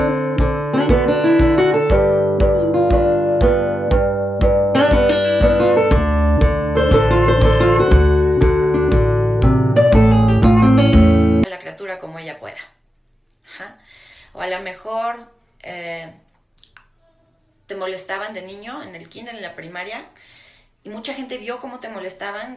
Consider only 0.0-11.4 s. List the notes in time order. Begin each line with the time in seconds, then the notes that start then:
Already playing: D3 C4
0.39 D3, kick
0.73 D4 F#4
0.89 D3 B3, kick
1.08 D4
1.24 E4
1.40 D3, kick
1.58 F#4
1.74 A4
1.90 G2 G4, kick
2.40 G2, kick
2.74 F4
2.91 G2 D4, kick
3.41 G2 B3, kick
3.91 G2, kick
4.41 G2, kick
4.75 D4 G4
4.91 G2 B3, kick
5.09 D4
5.24 E4
5.41 G2 B3, kick
5.60 F4
5.77 A4
5.91 D2 D3 D4, kick
6.41 D2 D3, kick
6.75 A4 C5
6.91 A1 D3 A4, kick
7.10 F4
7.28 C5
7.41 D3 A4, kick
7.60 F4
7.79 F#4
7.91 D2 D3, kick
8.41 D2 D3, kick
8.74 D4
8.91 A1 D3, kick
9.42 C3, kick
9.76 B2 D5
9.92 A1 A2 A4, kick
10.11 G#4
10.28 G4
10.42 A1 A2 F4, kick
10.62 C4
10.77 C#4
10.93 E2 A2 A3, kick